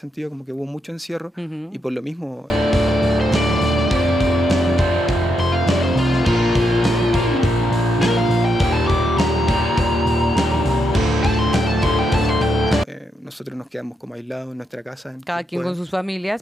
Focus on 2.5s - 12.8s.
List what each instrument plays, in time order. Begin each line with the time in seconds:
Already playing: picked electric bass D1, overdriven electric guitar D2 A2 D3 A3 F4, lead electric guitar D5
2.73 picked electric bass D1, lead electric guitar D5, kick, open hi-hat
2.89 lead electric guitar D5
3.02 picked electric bass D1, open hi-hat
3.21 lead electric guitar C5
3.31 picked electric bass D1, overdriven electric guitar D2 A2 D3 A3 F4, snare, open hi-hat
3.35 lead electric guitar D5
3.61 picked electric bass D#1, snare, open hi-hat
3.78 snare
3.90 picked electric bass F1, overdriven electric guitar F2 C3 F3 G#3 C4 F4, kick, open hi-hat
4.20 picked electric bass F1, kick, open hi-hat
4.49 picked electric bass F1, snare, open hi-hat
4.78 overdriven electric guitar F3 G#3 C4 F4, kick, open hi-hat
4.82 overdriven electric guitar F2 C3
5.08 picked electric bass F1, kick, open hi-hat
5.38 picked electric bass F1, lead electric guitar C6, open hi-hat
5.52 lead electric guitar F5
5.66 picked electric bass F1, overdriven electric guitar F2 C3 F3 G#3 C4 F4, lead electric guitar D5, snare, open hi-hat
5.83 lead electric guitar C5
5.95 picked electric bass C2, lead electric guitar F4, open hi-hat
6.13 snare
6.24 picked electric bass A#1, overdriven electric guitar A#2 F3 A#3 C#4 F4 A#4, lead electric guitar F4, kick, crash
6.55 picked electric bass A#1, kick, open hi-hat
6.83 picked electric bass A#1, snare, open hi-hat
7.14 overdriven electric guitar A#2 F3 A#3 C#4 F4 A#4, kick, open hi-hat
7.43 picked electric bass A#1, kick, open hi-hat
7.71 picked electric bass A#1, open hi-hat
7.99 picked electric bass A#1, overdriven electric guitar A#2 F3 A#3 C#4 F4, lead electric guitar A#4, open hi-hat
8.03 overdriven electric guitar A#4, snare
8.17 lead electric guitar F5
8.29 picked electric bass A#1, open hi-hat
8.45 lead electric guitar G5
8.59 picked electric bass D#1, overdriven electric guitar D#2 A#2 D#3 G3 G4, kick, open hi-hat
8.73 lead electric guitar A5
8.87 picked electric bass D#1, lead electric guitar D6, kick, open hi-hat
9.17 picked electric bass D#1, lead electric guitar A#5, snare, open hi-hat
9.47 overdriven electric guitar D#2 A#2 D#3 G3 G4, kick, open hi-hat
9.77 picked electric bass D#1, kick, open hi-hat
10.05 picked electric bass D#1, open hi-hat
10.35 picked electric bass D#1, overdriven electric guitar D#2 A#2 D#3 G3 G4, snare, open hi-hat
10.65 picked electric bass C2, open hi-hat
10.92 picked electric bass D1, overdriven electric guitar D2 A2 D3, string machine D3 F3 A3 F4 A4, kick, crash
10.97 overdriven electric guitar A3 F4
11.23 picked electric bass D1, lead electric guitar A5, kick, open hi-hat
11.39 lead electric guitar C6
11.53 picked electric bass D1, lead electric guitar G5, snare, open hi-hat
11.67 lead electric guitar A5
11.82 overdriven electric guitar D2 A2 D3 A3 F4, lead electric guitar C6, kick, open hi-hat
11.99 lead electric guitar G5
12.12 picked electric bass D1, lead electric guitar A5, kick, open hi-hat
12.29 lead electric guitar C6
12.41 picked electric bass D1, lead electric guitar G5, open hi-hat
12.70 picked electric bass D1, overdriven electric guitar D2 A2 D3 A3 F4, lead electric guitar D5, snare, open hi-hat